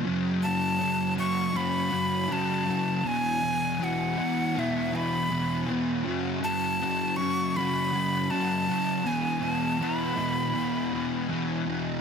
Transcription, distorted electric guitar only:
X:1
M:4/4
L:1/8
Q:1/4=80
K:F#dor
V:1 name="Distorted electric guitar" clef=bass
[F,,C,F,] [C,F,] [F,,C,F,] [C,F,] [F,,C,F,] [C,F,] [F,,C,F,] [C,F,] | [E,,B,,E,] [B,,E,] [E,,B,,E,] [B,,E,] [E,,B,,E,] [B,,E,] [E,,B,,E,] [B,,E,] | [F,,C,F,] [C,F,] [F,,C,F,] [C,F,] [F,,C,F,] [C,F,] [F,,C,F,] [C,F,] | [E,,B,,E,] [B,,E,] [E,,B,,E,] [B,,E,] [E,,B,,E,] [B,,E,] [E,,B,,E,] [B,,E,] |]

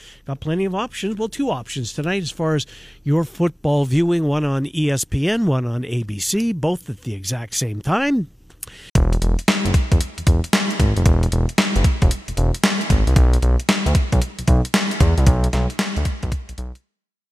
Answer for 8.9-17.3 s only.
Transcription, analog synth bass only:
X:1
M:4/4
L:1/16
Q:"Swing 16ths" 1/4=114
K:Bdor
V:1 name="Analog synth bass" clef=bass
E,,,2 E,,, z2 F,,, z E,,, z E,,, E,,, z3 G,,, ^E,,, | E,,,2 E,,, z2 F,,, z E,,, z E,,, E,,, z3 G,,, =C,, | B,,,2 B,,, z2 D,, z B,,, z B,,, B,,, z3 E,, =C,, | B,,,2 B,,, z2 D,, z B,,, z B,,, B,,, z4 z |]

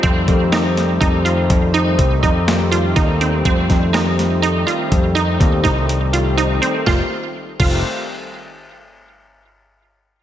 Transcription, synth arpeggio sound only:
X:1
M:7/4
L:1/8
Q:1/4=123
K:Fmix
V:1 name="Synth arpeggio sound"
C2 E2 E F2 E2 E2 F E C | C2 E2 E F2 E2 E2 F E C | F z2 F z8 z2 |]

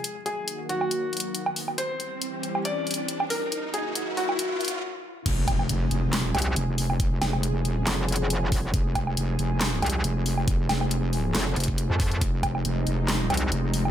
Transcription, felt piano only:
X:1
M:4/4
L:1/8
Q:"Swing 16ths" 1/4=138
K:Fphr
V:1 name="Felt piano"
A A z G4- G | c4 =d3 B | z A z G3 z2 | z8 |
z8 | z8 | z8 | z8 |]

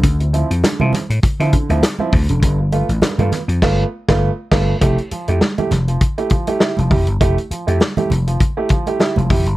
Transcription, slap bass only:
X:1
M:4/4
L:1/16
Q:"Swing 16ths" 1/4=100
K:Flyd
V:1 name="Slap bass" clef=bass
D,,3 F,, z C, z A,, z D, z D,, z2 D,, F,,, | G,,,3 A,,, z G,, z F,, G,,,2 z G,,,2 z G,,,2 | F,,, z2 F,, z2 F,,,2 z4 z F,,, F,,, G,,, | F,,, z2 F,, z2 F,,,2 z4 z F,,, F,,, G,,, |]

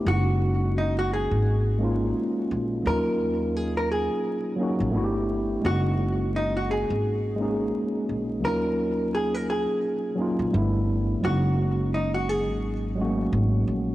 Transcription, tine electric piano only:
X:1
M:4/4
L:1/8
Q:"Swing 16ths" 1/4=86
K:Gblyd
V:1 name="Tine electric piano"
[A,B,DEG]3 z2 [A,B,DEF]2 z | [G,B,DEF]3 z2 [G,B,DEG] [=A,=B,=D=EG=G]2 | [A,B,DEG]3 z2 [A,B,DEA]2 z | [G,B,DEF]3 z2 [G,B,DEF] [=G,=A,=B,=D=E]2 |
[G,A,B,DE]3 z2 [G,A,=A,B,DG]2 z |]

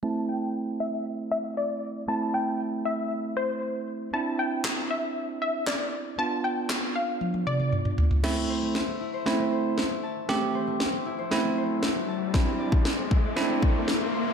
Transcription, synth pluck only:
X:1
M:4/4
L:1/16
Q:1/4=117
K:Am
V:1 name="Synth pluck"
a2 g2 z2 e3 z e z d3 z | a2 g2 z2 e3 z c z4 z | a2 g2 z2 e3 z e z d3 z | a2 g2 z2 f3 z d z4 z |
z16 | z16 | z16 |]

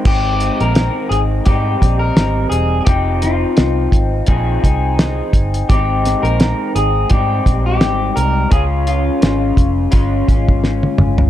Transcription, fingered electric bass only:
X:1
M:4/4
L:1/16
Q:"Swing 16ths" 1/4=85
K:Ab
V:1 name="Fingered electric bass" clef=bass
A,,,3 B,,,2 z A,,,2 A,,2 B,,,2 A,,,2 _F,,,2 | F,,,4 C,,2 A,,,2 B,,,2 C,,4 G,,,2 | A,,,3 B,,,2 z A,,,2 A,,2 B,,,2 A,,,2 C,,2 | D,,4 A,,,2 F,,,2 G,,,2 A,,,4 G,,,2 |]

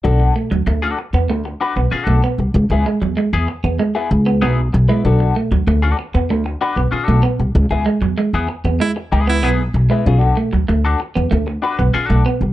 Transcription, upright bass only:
X:1
M:4/4
L:1/16
Q:1/4=96
K:Bdor
V:1 name="Upright bass" clef=bass
B,,,2 z D,, D,,2 z E,, D,,2 z B,,, z B,,, z =C,, | C,, C,, z E,, z E,, z E,, z2 C,,2 B,,,2 B,,, z | B,,,2 z D,, D,,2 z E,, D,,2 z B,,, z B,,, z =C,, | C,, C,, z E,, z E,, z E,, z2 C,,2 B,,,2 B,,, z |
B,,,2 z D,, D,,2 z E,, D,,2 z B,,, z B,,, z =C,, |]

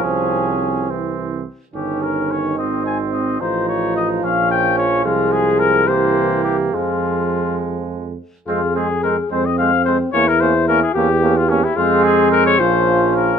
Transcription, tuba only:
X:1
M:6/8
L:1/8
Q:3/8=72
K:Fm
V:1 name="Tuba" clef=bass
C,,4- C,, z | G,,,3 A,,,3 | =A,,,3 B,,,3 | C,,6 |
F,,4- F,, z | F,,3 F,,3 | =E,,3 E,,3 | F,,3 B,,,3 |]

